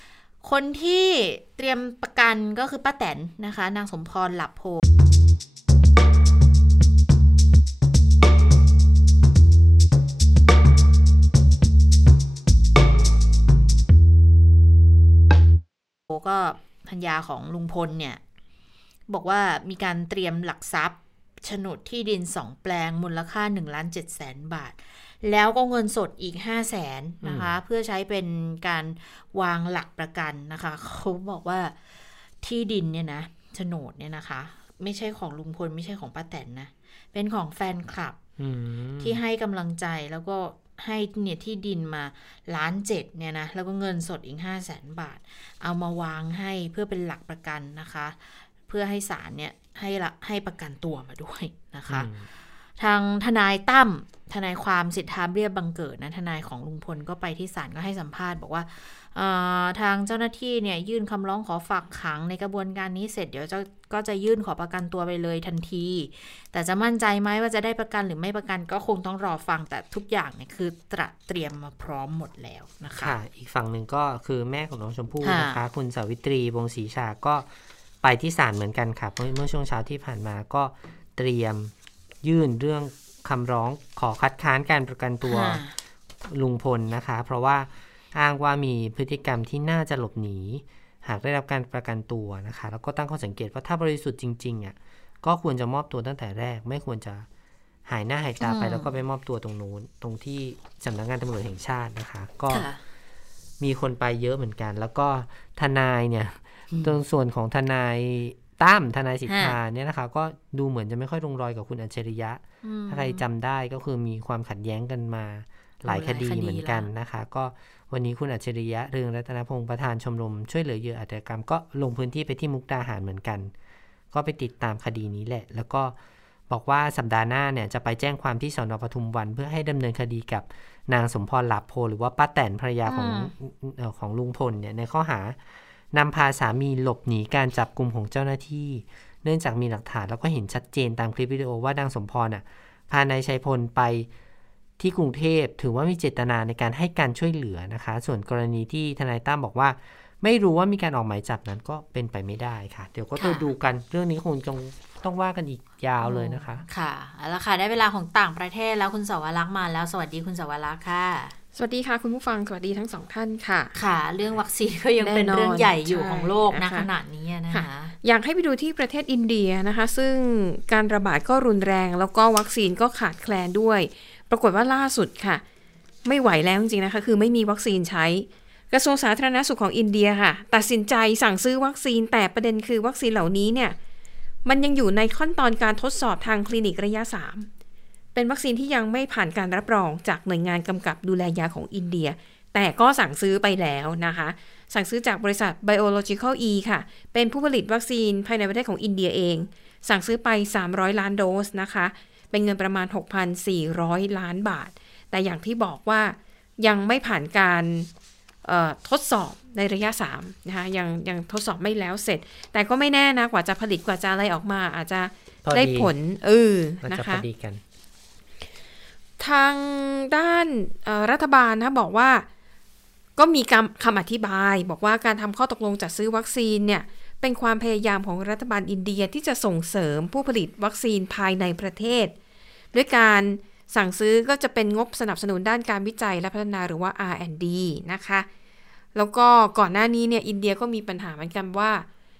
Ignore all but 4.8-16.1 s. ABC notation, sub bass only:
X:1
M:4/4
L:1/8
Q:"Swing 16ths" 1/4=106
K:D
V:1 name="Sub bass" clef=bass
E,,2 z D,,4- D,, | D,,2 z D,,4- D,, | E,,2 z D,,4 D,, | D,,2 z A,,,4- A,,, |
E,,6 z2 |]